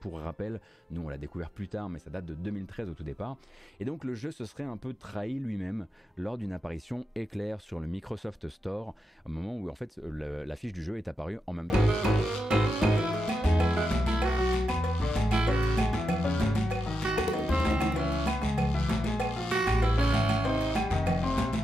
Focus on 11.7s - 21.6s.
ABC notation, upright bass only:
X:1
M:4/4
L:1/8
Q:1/4=193
K:G#m
V:1 name="Upright bass" clef=bass
G,,, z G,,, z2 G,,, z G,,, | z3 E,,3 B,,,2- | B,,,3 E,,2 A,,, =A,,,2- | =A,,,3 E,,3 G,,,2- |
G,,,3 D,,2 D,, C,,2- | C,,3 C,,3 A,,,2- | A,,,3 =A,,,3 G,,,2- | G,,,3 ^E,,,3 A,,,2 |]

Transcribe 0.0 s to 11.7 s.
Pour rappel, nous on l'a découvert plus tard, mais ça date de 2013 au tout départ. Et donc le jeu se serait un peu trahi lui-même lors d'une apparition éclair sur le Microsoft Au moment où en fait la fiche du jeu est apparue en même